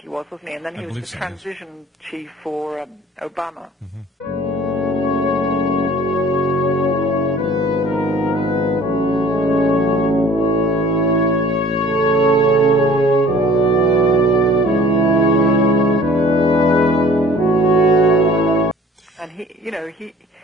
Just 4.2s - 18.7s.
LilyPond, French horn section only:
\new Staff \with { instrumentName = "French horn section" } { \time 6/8 \key fis \minor \tempo 4. = 42 cis'4. fis'4 e'8 | dis'4. cis'4. | e'4. a'4 gis'8 | fis'4. e'4. |
d'4. fis'4 e'8 | }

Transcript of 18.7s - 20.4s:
and he, you know, he.